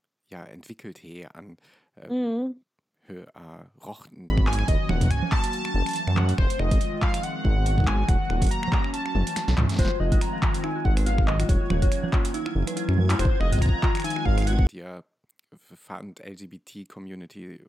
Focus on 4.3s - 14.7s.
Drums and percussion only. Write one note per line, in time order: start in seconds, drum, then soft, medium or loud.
4.37 finger snap medium
4.37 kick loud
4.47 clap loud
4.53 closed hi-hat medium
4.59 finger snap medium
4.68 kick loud
4.68 closed hi-hat medium
4.89 finger snap medium
4.89 low conga loud
5.01 kick loud
5.01 closed hi-hat medium
5.04 kick medium
5.06 kick medium
5.08 finger snap medium
5.08 kick medium
5.08 closed hi-hat soft
5.11 kick soft
5.14 kick soft
5.17 kick soft
5.20 kick soft
5.20 low conga medium
5.32 finger snap medium
5.32 kick loud
5.32 clap loud
5.44 closed hi-hat medium
5.53 closed hi-hat medium
5.65 finger snap medium
5.86 finger snap medium
5.86 closed hi-hat soft
5.89 closed hi-hat soft
5.91 closed hi-hat soft
5.93 closed hi-hat soft
5.96 closed hi-hat soft
6.07 finger snap medium
6.17 clap loud
6.17 low conga medium
6.20 low conga medium
6.23 low conga medium
6.26 closed hi-hat medium
6.26 low conga medium
6.38 finger snap medium
6.38 kick loud
6.50 closed hi-hat medium
6.59 finger snap medium
6.71 kick loud
6.71 closed hi-hat medium
6.81 closed hi-hat medium
7.02 kick loud
7.02 clap loud
7.14 finger snap medium
7.14 closed hi-hat medium
7.23 closed hi-hat soft
7.45 kick medium
7.66 closed hi-hat medium
7.78 kick loud
7.80 kick medium
7.84 finger snap medium
7.84 kick medium
7.84 clap loud
8.08 finger snap medium
8.08 kick loud
8.08 closed hi-hat medium
8.30 finger snap medium
8.42 kick loud
8.42 closed hi-hat medium
8.44 closed hi-hat medium
8.46 closed hi-hat soft
8.49 closed hi-hat soft
8.51 closed hi-hat medium
8.63 finger snap medium
8.68 low conga medium
8.72 kick loud
8.72 clap loud
8.84 finger snap medium
8.94 closed hi-hat medium
9.06 finger snap medium
9.15 high tom medium
9.27 closed hi-hat medium
9.36 finger snap medium
9.36 snare medium
9.36 closed hi-hat medium
9.48 snare medium
9.58 finger snap medium
9.58 clap loud
9.58 mid tom loud
9.58 low conga medium
9.69 snare soft
9.69 closed hi-hat medium
9.72 snare soft
9.74 snare medium
9.76 kick loud
9.76 snare medium
9.79 snare medium
9.79 closed hi-hat medium
9.82 snare medium
9.85 snare medium
9.88 snare medium
10.12 kick loud
10.12 closed hi-hat medium
10.21 finger snap medium
10.21 closed hi-hat medium
10.42 finger snap medium
10.42 kick loud
10.42 clap loud
10.54 closed hi-hat medium
10.64 finger snap medium
10.85 kick medium
10.97 finger snap medium
10.97 open hi-hat medium
11.06 closed hi-hat medium
11.18 finger snap medium
11.18 kick loud
11.28 clap loud
11.40 finger snap medium
11.40 closed hi-hat medium
11.49 kick loud
11.49 closed hi-hat medium
11.70 finger snap medium
11.70 low conga medium
11.82 kick loud
11.82 closed hi-hat medium
11.92 finger snap medium
11.92 closed hi-hat medium
12.04 low conga medium
12.13 finger snap medium
12.13 kick loud
12.13 clap loud
12.25 closed hi-hat medium
12.34 closed hi-hat medium
12.46 finger snap medium
12.67 finger snap medium
12.67 closed hi-hat medium
12.77 closed hi-hat medium
12.89 finger snap medium
12.98 low conga medium
13.10 clap loud
13.10 closed hi-hat medium
13.19 finger snap medium
13.19 closed hi-hat medium
13.25 kick loud
13.41 finger snap medium
13.52 kick medium
13.52 closed hi-hat medium
13.55 kick medium
13.59 kick medium
13.62 finger snap medium
13.62 kick medium
13.62 closed hi-hat medium
13.66 kick loud
13.69 kick loud
13.83 kick loud
13.83 clap loud
13.95 finger snap medium
13.95 closed hi-hat soft
13.97 finger snap medium
14.00 finger snap medium
14.00 closed hi-hat soft
14.02 finger snap soft
14.02 closed hi-hat medium
14.10 closed hi-hat medium
14.16 finger snap soft
14.26 kick medium
14.38 finger snap soft
14.38 open hi-hat medium
14.42 finger snap soft
14.47 finger snap soft
14.47 closed hi-hat medium
14.53 finger snap soft
14.59 kick loud